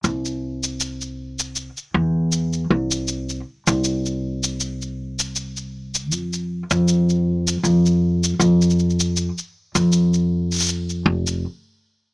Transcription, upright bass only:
X:1
M:4/4
L:1/16
Q:"Swing 16ths" 1/4=79
K:C
V:1 name="Upright bass" clef=bass
C,,8- C,, z E,,4 C,,2- | C,,2 z C,,12- C,, | F,,3 F,,4- F,, F,,4 F,,4- | F,, z2 F,,6- F,, F,,,2 z4 |]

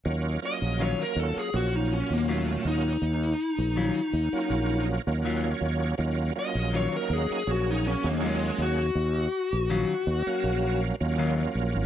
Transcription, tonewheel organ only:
X:1
M:4/4
L:1/16
Q:"Swing 16ths" 1/4=81
K:Ebm
V:1 name="Tonewheel organ"
z16 | z12 g d3 | z16 | z16 |]
V:2 name="Tonewheel organ"
[G,B,DF]2 [G,B,DF]3 [G,B,DF]3 [B,,G,DF]6- [B,,G,DF] z | z6 z [G,B,DF]4 [G,B,DF]2 [G,B,DF]3 | [G,B,DF]2 [G,B,DF]3 [G,B,DE]3 [G,B,DA]6- [G,B,DA] z | z6 z [G,B,Df]4 [G,B,DF]2 [G,B,DF]3 |]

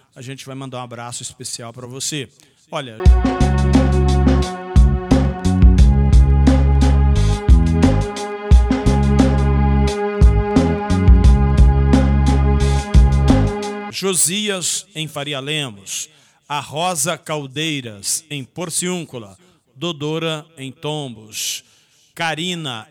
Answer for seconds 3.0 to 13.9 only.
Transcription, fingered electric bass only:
X:1
M:4/4
L:1/8
Q:1/4=88
K:G#phr
V:1 name="Fingered electric bass" clef=bass
z C,,3 z C,, C,, F,, | C,, C,,3 G,,, E,, G,,, z | z C,,3 z G,,, E,, F,, | C,, C,,3 C,, C,, G,,, z |]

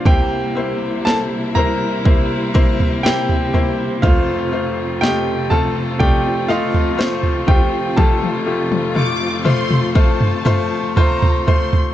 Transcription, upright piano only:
X:1
M:4/4
L:1/8
Q:1/4=61
K:Fmix
V:1 name="Upright piano"
[B,=Ec] [B,Ec] [B,Ec] [B,Ec] [B,Ec] [B,Ec] [B,Ec] [B,Ec] | [A,Fc] [A,Fc] [A,Fe] [A,FA] [A,Fd] [A,Fe] [A,Fc] [A,Fc] | [A,FG] [A,FG] [A,FA] [A,Fc] [A,Fc] [A,Fc] [A,Fc] [A,Fc] |]
V:2 name="Upright piano" clef=bass
[C,,C,]8 | [F,,,F,,]8 | [F,,,F,,]8 |]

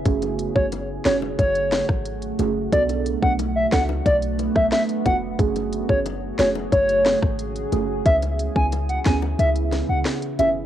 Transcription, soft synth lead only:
X:1
M:4/4
L:1/16
Q:1/4=90
K:F#m
V:1 name="Soft synth lead"
z3 c z2 c z c3 z4 z | d z2 f z e f z d z2 e e z f z | z3 c z2 c z c3 z4 z | e z2 g z f g z e z2 f z2 e z |]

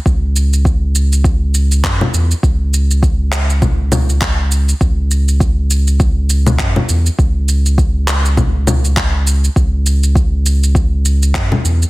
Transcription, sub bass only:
X:1
M:4/4
L:1/8
Q:"Swing 16ths" 1/4=101
K:C#m
V:1 name="Sub bass" clef=bass
C,,6 F,, E,, | C,,8 | C,,6 F,, E,, | C,,8 |
C,,6 F,, E,, |]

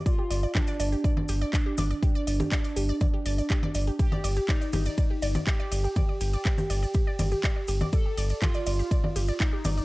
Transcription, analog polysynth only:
X:1
M:4/4
L:1/8
Q:1/4=122
K:Cdor
V:1 name="Analog polysynth"
F2 D4 D2- | D8 | G2 E4 G2- | G8 |
A2 F4 E2 |]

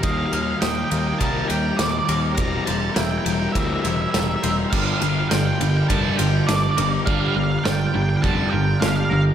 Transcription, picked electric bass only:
X:1
M:4/4
L:1/8
Q:1/4=102
K:Gm
V:1 name="Picked electric bass" clef=bass
E,, E,, E,, E,, C,, E,, E,, E,, | =E,,, E,,, E,,, E,,, D,, E,,, E,,, E,,, | G,,, G,,, G,,, G,,, F,,, G,,, G,,, G,,, | G,,, G,,, G,,, G,,, F,,, G,,, G,,, G,,, |]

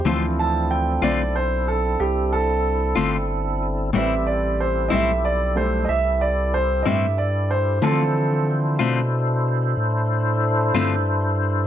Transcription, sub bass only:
X:1
M:12/8
L:1/8
Q:3/8=62
K:Ddor
V:1 name="Sub bass" clef=bass
D,,3 B,,,3 C,,3 G,,,3 | A,,,3 B,,,3 C,,3 G,,3 | D,3 B,,3 A,,3 G,,3 |]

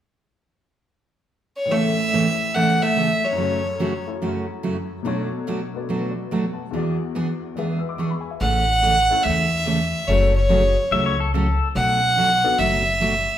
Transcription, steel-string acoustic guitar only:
X:1
M:4/4
L:1/8
Q:"Swing" 1/4=143
K:A
V:1 name="Steel-string acoustic guitar"
z8 | [A,,C,E,A,CA] z [A,,C,E,A,CA] z [A,,C,E,A,CA] z [A,,C,E,A,CA] z | [F,,C,F,A,CF] z [F,,C,F,A,CF] z [F,,C,F,A,CF] z [F,,C,F,A,CF] z | [B,,F,A,DF] z [B,,F,A,DF] z [B,,F,A,DF] z [B,,F,A,DF] z |
[E,B,DG] z [E,B,DG] z [E,B,DG] z [E,B,DG] z | [C,E,A,CA] z [C,E,A,CA] z [C,E,A,CA] z [C,E,A,CA] z | [C,F,A,CF] z [C,F,A,CF] z [C,F,A,CF] z [C,F,A,CF] z | [B,,F,A,DF] z [B,,F,A,DF] z [B,,F,A,DF] z [B,,F,A,DF] z |]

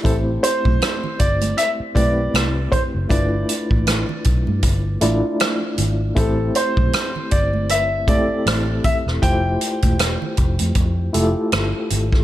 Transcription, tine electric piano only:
X:1
M:4/4
L:1/16
Q:"Swing 16ths" 1/4=78
K:Am
V:1 name="Tine electric piano"
[A,CEGc]6- [A,CEGc] z3 [A,CEGB]6 | [A,DEFB]6- [A,DEFB] z3 [A,DEFd]6 | [A,CEGc]6- [A,CEGc] z3 [A,CEGA]6 | [A,EFGc]6- [A,EFGc] z3 [A,EFGA]6 |]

